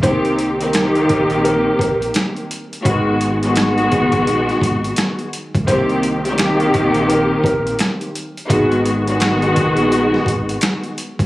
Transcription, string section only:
0.02 D#3 A#3 C4 G4
0.60 D#3 A#3 C4 G4
2.83 D#3 G#3 B3 F#4
3.43 D#3 G#3 B3 F#4
5.67 D#3 A#3 C4 G4
6.25 D#3 A#3 C4 G4
8.48 D#3 G#3 B3 F#4
9.07 D#3 G#3 B3 F#4

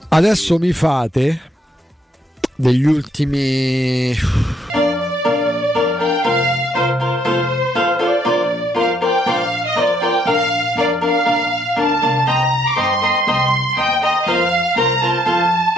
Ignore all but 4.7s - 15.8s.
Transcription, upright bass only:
4.74 F2
5.25 A#1
5.75 F2
6.25 F1
6.75 C2
7.25 F1
7.75 A1
8.26 A#1
8.75 F2
9.26 A#1
9.76 F2
10.25 A#1
10.75 F2
11.26 A#1
11.77 D2
12.03 C2
12.27 C2
12.77 G2
13.27 C2
13.77 D#2
14.26 F2
14.76 C2
15.26 F2

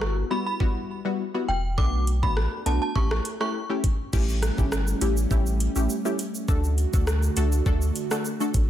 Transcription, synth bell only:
0.31 B5
0.46 B5
1.48 G5
1.78 D6
2.23 B5
2.66 A5
2.82 A5
2.96 C#6
3.41 C#6

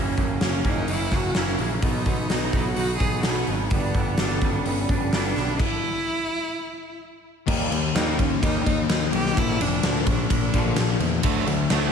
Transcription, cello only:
Already playing: C#4
0.69 D#4
0.93 E4
1.15 F#4
1.38 E4
1.82 D#4
2.50 E4
2.72 F#4
2.96 G#4
3.21 F#4
3.72 B3
4.42 C#4
5.14 D4
5.60 E4
7.94 D#4
8.19 C#4
8.43 D#4
8.66 D#4
8.90 D#4
9.13 G4
9.38 E4
9.62 D4
10.10 D4
10.31 D4
11.70 D4

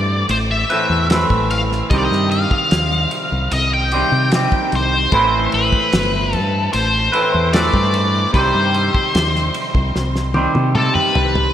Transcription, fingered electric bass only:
Already playing: G2
0.29 A1
0.90 E2
1.30 A1
1.91 C2
2.11 G2
2.72 D#2
3.32 C2
3.52 C2
4.12 C3
4.73 C2
5.13 A1
5.54 A1
5.93 G1
6.34 G2
6.74 A1
7.34 E2
7.74 G2
8.34 C2
8.55 G2
9.15 D#2
9.75 C2
9.95 C2
10.56 C3
11.16 C2

